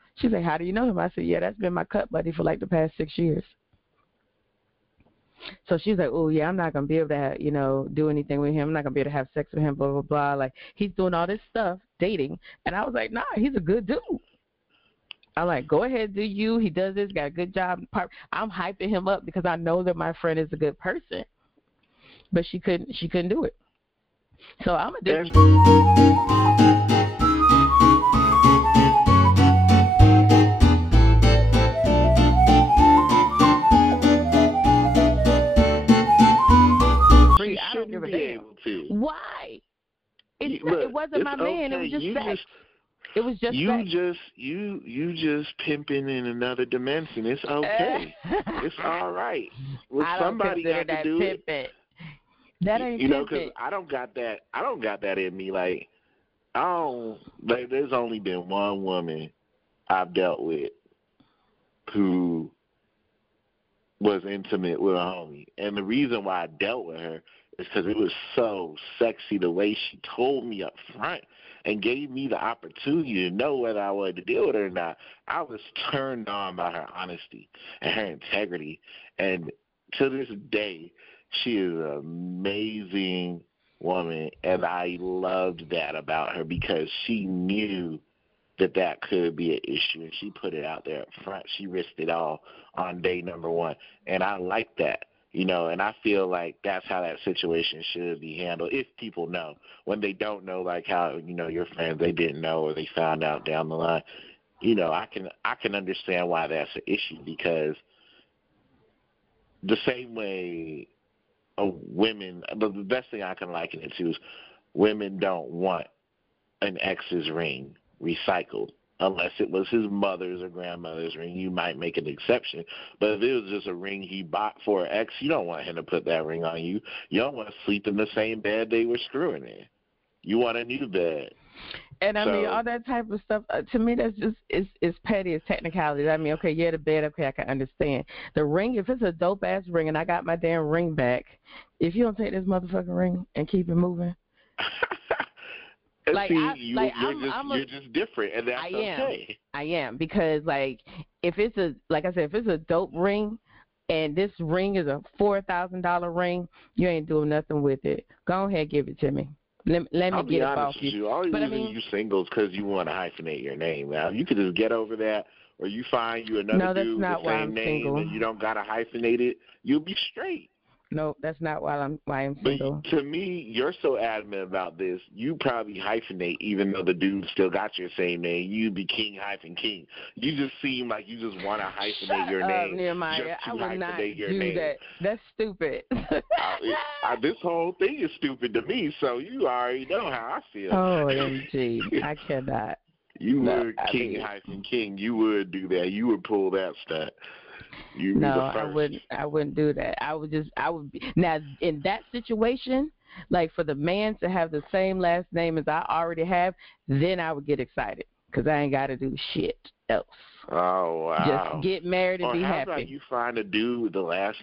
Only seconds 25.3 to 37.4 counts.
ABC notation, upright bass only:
X:1
M:3/4
L:1/8
Q:"Swing" 1/4=194
K:C#m
V:1 name="Upright bass" clef=bass
F,,6 | G,,6 | C,,6 | C,,6 |
F,,6 | G,,4 E,,2 | [K:Am] A,,,6 | B,,,6 |
D,,6 | E,,6 | B,,,6 | D,,6 |
E,,2 C,,2 B,,,2 |]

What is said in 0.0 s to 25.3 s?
She's like, How do you know him? I said, Yeah, that's been my cut buddy for like the past six years. So she's like, Oh yeah, I'm not gonna be able to you know, do anything with him. I'm not gonna be able to have sex with him, blah blah blah. Like he's doing all this stuff, dating and I was like, Nah, he's a good dude. I'm like, go ahead, do you. He does this, got a good job. I'm hyping him up because I know that my friend is a good person. But she couldn't she couldn't do it. So I'm a different